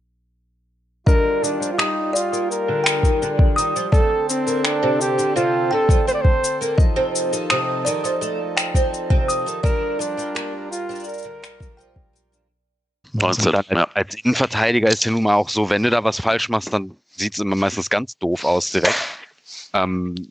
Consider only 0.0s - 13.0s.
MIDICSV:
0, 0, Header, 1, 6, 480
1, 0, Start_track
1, 0, Tempo, 714286
1, 719, Time_signature, 4, 2, 24, 8
1, 8763, End_track
2, 0, Start_track
2, 0, Title_t, "Music box"
2, 0, Program_c, 0, 10
2, 715, Note_on_c, 0, 75, 70
2, 945, Note_off_c, 0, 75, 0
2, 1200, Note_on_c, 0, 87, 64
2, 1428, Note_off_c, 0, 87, 0
2, 1433, Note_on_c, 0, 74, 73
2, 1664, Note_off_c, 0, 74, 0
2, 1907, Note_on_c, 0, 79, 75
2, 2050, Note_off_c, 0, 79, 0
2, 2393, Note_on_c, 0, 87, 70
2, 2624, Note_off_c, 0, 87, 0
2, 2635, Note_on_c, 0, 74, 68
2, 2865, Note_off_c, 0, 74, 0
2, 3836, Note_on_c, 0, 79, 73
2, 3974, Note_off_c, 0, 79, 0
2, 4554, Note_on_c, 0, 75, 79
2, 4785, Note_off_c, 0, 75, 0
2, 5039, Note_on_c, 0, 87, 67
2, 5267, Note_off_c, 0, 87, 0
2, 5274, Note_on_c, 0, 74, 65
2, 5505, Note_off_c, 0, 74, 0
2, 5756, Note_on_c, 0, 79, 75
2, 5895, Note_off_c, 0, 79, 0
2, 6239, Note_on_c, 0, 87, 70
2, 6467, Note_off_c, 0, 87, 0
2, 6473, Note_on_c, 0, 74, 79
2, 6704, Note_off_c, 0, 74, 0
2, 7677, Note_on_c, 0, 74, 74
2, 7906, Note_off_c, 0, 74, 0
2, 7911, Note_on_c, 0, 79, 73
2, 8143, Note_off_c, 0, 79, 0
2, 8763, End_track
3, 0, Start_track
3, 0, Title_t, "Flugelhorn"
3, 0, Program_c, 1, 56
3, 721, Note_on_c, 1, 70, 103
3, 965, Note_on_c, 1, 62, 82
3, 976, Note_off_c, 1, 70, 0
3, 1155, Note_off_c, 1, 62, 0
3, 1160, Note_on_c, 1, 65, 59
3, 1203, Note_on_c, 1, 63, 80
3, 1213, Note_off_c, 1, 65, 0
3, 1441, Note_on_c, 1, 65, 80
3, 1451, Note_off_c, 1, 63, 0
3, 1680, Note_off_c, 1, 65, 0
3, 1683, Note_on_c, 1, 70, 82
3, 2374, Note_off_c, 1, 70, 0
3, 2638, Note_on_c, 1, 69, 93
3, 2862, Note_off_c, 1, 69, 0
3, 2881, Note_on_c, 1, 60, 80
3, 3125, Note_on_c, 1, 62, 82
3, 3135, Note_off_c, 1, 60, 0
3, 3363, Note_on_c, 1, 67, 82
3, 3373, Note_off_c, 1, 62, 0
3, 3599, Note_off_c, 1, 67, 0
3, 3603, Note_on_c, 1, 65, 89
3, 3824, Note_off_c, 1, 65, 0
3, 3853, Note_on_c, 1, 69, 85
3, 4070, Note_off_c, 1, 69, 0
3, 4087, Note_on_c, 1, 72, 92
3, 4124, Note_on_c, 1, 74, 85
3, 4134, Note_off_c, 1, 72, 0
3, 4177, Note_on_c, 1, 72, 100
3, 4187, Note_off_c, 1, 74, 0
3, 4441, Note_off_c, 1, 72, 0
3, 6479, Note_on_c, 1, 70, 108
3, 6720, Note_on_c, 1, 62, 91
3, 6730, Note_off_c, 1, 70, 0
3, 7194, Note_off_c, 1, 62, 0
3, 7198, Note_on_c, 1, 65, 88
3, 7422, Note_off_c, 1, 65, 0
3, 7438, Note_on_c, 1, 70, 94
3, 8132, Note_off_c, 1, 70, 0
3, 8763, End_track
4, 0, Start_track
4, 0, Title_t, "Harmonium"
4, 0, Program_c, 2, 20
4, 717, Note_on_c, 2, 65, 70
4, 719, Note_on_c, 2, 55, 60
4, 2619, Note_off_c, 2, 65, 0
4, 2620, Note_off_c, 2, 55, 0
4, 2638, Note_on_c, 2, 69, 79
4, 2641, Note_on_c, 2, 50, 69
4, 2641, Note_on_c, 2, 60, 57
4, 4541, Note_off_c, 2, 50, 0
4, 4541, Note_off_c, 2, 60, 0
4, 4552, Note_on_c, 2, 63, 66
4, 4553, Note_on_c, 2, 53, 70
4, 6452, Note_off_c, 2, 69, 0
4, 6457, Note_off_c, 2, 53, 0
4, 6457, Note_off_c, 2, 63, 0
4, 6480, Note_on_c, 2, 55, 75
4, 6481, Note_on_c, 2, 70, 79
4, 6482, Note_on_c, 2, 65, 63
4, 8381, Note_off_c, 2, 55, 0
4, 8381, Note_off_c, 2, 70, 0
4, 8382, Note_off_c, 2, 65, 0
4, 8763, End_track
5, 0, Start_track
5, 0, Title_t, "Twelve-string acoustic guitar"
5, 0, Program_c, 3, 25
5, 720, Note_on_c, 3, 50, 87
5, 948, Note_off_c, 3, 50, 0
5, 956, Note_on_c, 3, 51, 67
5, 1066, Note_off_c, 3, 51, 0
5, 1076, Note_on_c, 3, 53, 61
5, 1146, Note_off_c, 3, 53, 0
5, 1194, Note_on_c, 3, 55, 75
5, 1311, Note_off_c, 3, 55, 0
5, 1561, Note_on_c, 3, 58, 65
5, 1788, Note_off_c, 3, 58, 0
5, 1803, Note_on_c, 3, 50, 97
5, 2029, Note_off_c, 3, 50, 0
5, 2044, Note_on_c, 3, 51, 67
5, 2150, Note_off_c, 3, 51, 0
5, 2163, Note_on_c, 3, 50, 87
5, 2389, Note_off_c, 3, 50, 0
5, 2405, Note_on_c, 3, 51, 75
5, 2510, Note_off_c, 3, 51, 0
5, 2525, Note_on_c, 3, 53, 69
5, 2591, Note_off_c, 3, 53, 0
5, 2645, Note_on_c, 3, 57, 77
5, 2756, Note_off_c, 3, 57, 0
5, 3001, Note_on_c, 3, 58, 68
5, 3228, Note_off_c, 3, 58, 0
5, 3243, Note_on_c, 3, 48, 97
5, 3469, Note_off_c, 3, 48, 0
5, 3480, Note_on_c, 3, 50, 66
5, 3588, Note_off_c, 3, 50, 0
5, 3599, Note_on_c, 3, 48, 93
5, 3827, Note_off_c, 3, 48, 0
5, 3846, Note_on_c, 3, 50, 72
5, 3951, Note_off_c, 3, 50, 0
5, 3962, Note_on_c, 3, 53, 73
5, 4029, Note_off_c, 3, 53, 0
5, 4081, Note_on_c, 3, 57, 73
5, 4194, Note_off_c, 3, 57, 0
5, 4441, Note_on_c, 3, 58, 69
5, 4560, Note_off_c, 3, 58, 0
5, 4678, Note_on_c, 3, 48, 100
5, 4906, Note_off_c, 3, 48, 0
5, 4923, Note_on_c, 3, 51, 69
5, 5029, Note_off_c, 3, 51, 0
5, 5045, Note_on_c, 3, 48, 104
5, 5270, Note_off_c, 3, 48, 0
5, 5283, Note_on_c, 3, 51, 77
5, 5389, Note_off_c, 3, 51, 0
5, 5402, Note_on_c, 3, 53, 71
5, 5469, Note_off_c, 3, 53, 0
5, 5518, Note_on_c, 3, 57, 76
5, 5633, Note_off_c, 3, 57, 0
5, 5880, Note_on_c, 3, 60, 70
5, 6108, Note_off_c, 3, 60, 0
5, 6116, Note_on_c, 3, 48, 96
5, 6346, Note_off_c, 3, 48, 0
5, 6358, Note_on_c, 3, 51, 69
5, 6467, Note_off_c, 3, 51, 0
5, 6475, Note_on_c, 3, 50, 95
5, 6705, Note_off_c, 3, 50, 0
5, 6713, Note_on_c, 3, 53, 67
5, 6824, Note_off_c, 3, 53, 0
5, 6837, Note_on_c, 3, 55, 73
5, 6907, Note_off_c, 3, 55, 0
5, 6954, Note_on_c, 3, 58, 76
5, 7071, Note_off_c, 3, 58, 0
5, 7318, Note_on_c, 3, 62, 74
5, 7547, Note_off_c, 3, 62, 0
5, 7555, Note_on_c, 3, 50, 102
5, 7665, Note_off_c, 3, 50, 0
5, 7794, Note_on_c, 3, 50, 70
5, 7911, Note_off_c, 3, 50, 0
5, 7918, Note_on_c, 3, 53, 85
5, 8027, Note_off_c, 3, 53, 0
5, 8153, Note_on_c, 3, 55, 71
5, 8264, Note_off_c, 3, 55, 0
5, 8280, Note_on_c, 3, 50, 72
5, 8394, Note_off_c, 3, 50, 0
5, 8763, End_track
6, 0, Start_track
6, 0, Title_t, "Drums"
6, 719, Note_on_c, 9, 36, 107
6, 728, Note_on_c, 9, 82, 28
6, 786, Note_off_c, 9, 36, 0
6, 796, Note_off_c, 9, 82, 0
6, 969, Note_on_c, 9, 82, 73
6, 1036, Note_off_c, 9, 82, 0
6, 1092, Note_on_c, 9, 82, 42
6, 1159, Note_off_c, 9, 82, 0
6, 1205, Note_on_c, 9, 26, 69
6, 1211, Note_on_c, 9, 82, 27
6, 1272, Note_off_c, 9, 26, 0
6, 1278, Note_off_c, 9, 82, 0
6, 1451, Note_on_c, 9, 82, 73
6, 1518, Note_off_c, 9, 82, 0
6, 1570, Note_on_c, 9, 82, 39
6, 1637, Note_off_c, 9, 82, 0
6, 1692, Note_on_c, 9, 82, 28
6, 1759, Note_off_c, 9, 82, 0
6, 1923, Note_on_c, 9, 26, 76
6, 1930, Note_on_c, 9, 82, 68
6, 1991, Note_off_c, 9, 26, 0
6, 1997, Note_off_c, 9, 82, 0
6, 2038, Note_on_c, 9, 36, 58
6, 2048, Note_on_c, 9, 82, 35
6, 2105, Note_off_c, 9, 36, 0
6, 2116, Note_off_c, 9, 82, 0
6, 2167, Note_on_c, 9, 82, 30
6, 2234, Note_off_c, 9, 82, 0
6, 2278, Note_on_c, 9, 36, 102
6, 2346, Note_off_c, 9, 36, 0
6, 2407, Note_on_c, 9, 82, 70
6, 2474, Note_off_c, 9, 82, 0
6, 2528, Note_on_c, 9, 82, 42
6, 2595, Note_off_c, 9, 82, 0
6, 2638, Note_on_c, 9, 36, 121
6, 2648, Note_on_c, 9, 82, 32
6, 2706, Note_off_c, 9, 36, 0
6, 2715, Note_off_c, 9, 82, 0
6, 2888, Note_on_c, 9, 82, 80
6, 2955, Note_off_c, 9, 82, 0
6, 3007, Note_on_c, 9, 82, 45
6, 3074, Note_off_c, 9, 82, 0
6, 3122, Note_on_c, 9, 26, 65
6, 3128, Note_on_c, 9, 82, 30
6, 3189, Note_off_c, 9, 26, 0
6, 3195, Note_off_c, 9, 82, 0
6, 3368, Note_on_c, 9, 82, 74
6, 3435, Note_off_c, 9, 82, 0
6, 3488, Note_on_c, 9, 82, 39
6, 3555, Note_off_c, 9, 82, 0
6, 3608, Note_on_c, 9, 82, 33
6, 3675, Note_off_c, 9, 82, 0
6, 3958, Note_on_c, 9, 36, 99
6, 3969, Note_on_c, 9, 82, 38
6, 4025, Note_off_c, 9, 36, 0
6, 4037, Note_off_c, 9, 82, 0
6, 4088, Note_on_c, 9, 82, 30
6, 4155, Note_off_c, 9, 82, 0
6, 4198, Note_on_c, 9, 36, 59
6, 4265, Note_off_c, 9, 36, 0
6, 4330, Note_on_c, 9, 82, 74
6, 4397, Note_off_c, 9, 82, 0
6, 4449, Note_on_c, 9, 82, 41
6, 4517, Note_off_c, 9, 82, 0
6, 4558, Note_on_c, 9, 36, 122
6, 4568, Note_on_c, 9, 82, 33
6, 4625, Note_off_c, 9, 36, 0
6, 4635, Note_off_c, 9, 82, 0
6, 4808, Note_on_c, 9, 82, 79
6, 4876, Note_off_c, 9, 82, 0
6, 4928, Note_on_c, 9, 82, 41
6, 4995, Note_off_c, 9, 82, 0
6, 5040, Note_on_c, 9, 26, 69
6, 5047, Note_on_c, 9, 82, 28
6, 5108, Note_off_c, 9, 26, 0
6, 5114, Note_off_c, 9, 82, 0
6, 5286, Note_on_c, 9, 82, 78
6, 5353, Note_off_c, 9, 82, 0
6, 5409, Note_on_c, 9, 82, 41
6, 5476, Note_off_c, 9, 82, 0
6, 5526, Note_on_c, 9, 82, 32
6, 5594, Note_off_c, 9, 82, 0
6, 5762, Note_on_c, 9, 26, 74
6, 5769, Note_on_c, 9, 82, 80
6, 5829, Note_off_c, 9, 26, 0
6, 5836, Note_off_c, 9, 82, 0
6, 5878, Note_on_c, 9, 36, 60
6, 5888, Note_on_c, 9, 82, 41
6, 5945, Note_off_c, 9, 36, 0
6, 5955, Note_off_c, 9, 82, 0
6, 6008, Note_on_c, 9, 82, 35
6, 6075, Note_off_c, 9, 82, 0
6, 6118, Note_on_c, 9, 36, 100
6, 6185, Note_off_c, 9, 36, 0
6, 6246, Note_on_c, 9, 82, 75
6, 6313, Note_off_c, 9, 82, 0
6, 6370, Note_on_c, 9, 82, 42
6, 6437, Note_off_c, 9, 82, 0
6, 6477, Note_on_c, 9, 36, 117
6, 6490, Note_on_c, 9, 82, 35
6, 6544, Note_off_c, 9, 36, 0
6, 6557, Note_off_c, 9, 82, 0
6, 6727, Note_on_c, 9, 82, 76
6, 6794, Note_off_c, 9, 82, 0
6, 6847, Note_on_c, 9, 82, 43
6, 6915, Note_off_c, 9, 82, 0
6, 6964, Note_on_c, 9, 26, 64
6, 6970, Note_on_c, 9, 82, 32
6, 7031, Note_off_c, 9, 26, 0
6, 7037, Note_off_c, 9, 82, 0
6, 7208, Note_on_c, 9, 82, 76
6, 7275, Note_off_c, 9, 82, 0
6, 7329, Note_on_c, 9, 82, 19
6, 7361, Note_off_c, 9, 82, 0
6, 7361, Note_on_c, 9, 82, 22
6, 7391, Note_off_c, 9, 82, 0
6, 7391, Note_on_c, 9, 82, 23
6, 7420, Note_off_c, 9, 82, 0
6, 7420, Note_on_c, 9, 82, 28
6, 7452, Note_off_c, 9, 82, 0
6, 7452, Note_on_c, 9, 82, 29
6, 7484, Note_off_c, 9, 82, 0
6, 7484, Note_on_c, 9, 82, 34
6, 7515, Note_off_c, 9, 82, 0
6, 7515, Note_on_c, 9, 82, 39
6, 7543, Note_off_c, 9, 82, 0
6, 7543, Note_on_c, 9, 82, 38
6, 7610, Note_off_c, 9, 82, 0
6, 7685, Note_on_c, 9, 26, 75
6, 7692, Note_on_c, 9, 82, 79
6, 7752, Note_off_c, 9, 26, 0
6, 7759, Note_off_c, 9, 82, 0
6, 7799, Note_on_c, 9, 36, 101
6, 7811, Note_on_c, 9, 82, 44
6, 7866, Note_off_c, 9, 36, 0
6, 7878, Note_off_c, 9, 82, 0
6, 7933, Note_on_c, 9, 82, 34
6, 8000, Note_off_c, 9, 82, 0
6, 8038, Note_on_c, 9, 36, 62
6, 8105, Note_off_c, 9, 36, 0
6, 8170, Note_on_c, 9, 82, 73
6, 8238, Note_off_c, 9, 82, 0
6, 8290, Note_on_c, 9, 82, 42
6, 8357, Note_off_c, 9, 82, 0
6, 8763, End_track
0, 0, End_of_file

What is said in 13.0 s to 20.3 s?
19. Dann, ja. Als Innenverteidiger ist ja nun mal auch so, wenn du da was falsch machst, dann sieht es immer meistens ganz doof aus direkt. Ähm,